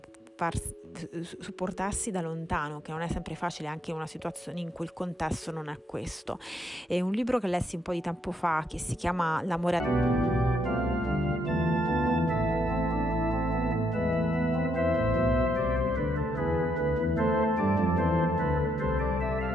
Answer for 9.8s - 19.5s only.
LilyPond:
<<
  \new Staff \with { instrumentName = "Pipe organ" } { \time 3/4 \key a \minor \tempo 4 = 74 << { d''4 f''4 a''4 | e''2 e''4 | e''4 d''16 c''16 b'16 a'16 gis'8 b'8 | c''8 d''8 c''8 b'8 c''16 d''16 e''16 f''16 | } \\ { g'4 f'2 | a'2 b'4 | c''2 b'4 | a'2 a'4 | } >> }
  \new Staff \with { instrumentName = "Pipe organ" } { \clef bass \time 3/4 \key a \minor << { b4 a8 g8 a8 b8 | a16 b16 c'16 d'16 e'16 c'16 b16 a16 gis16 a16 b16 c'16 | r2. | r2. | } \\ { <b,, b,>16 <a,, a,>16 <b,, b,>8 <c, c>8 <d, d>8 <e, e>8 <d, d>16 <e, e>16 | <a,, a,>2 <e, e>4 | <e, e>16 <a,, a,>16 <b,, b,>8 <c, c>8 <d, d>8 <e, e>8 <d, d>16 <e, e>16 | a8 <g, g>16 <f, f>16 <e, e>8 <d, d>8 <c, c>4 | } >> }
>>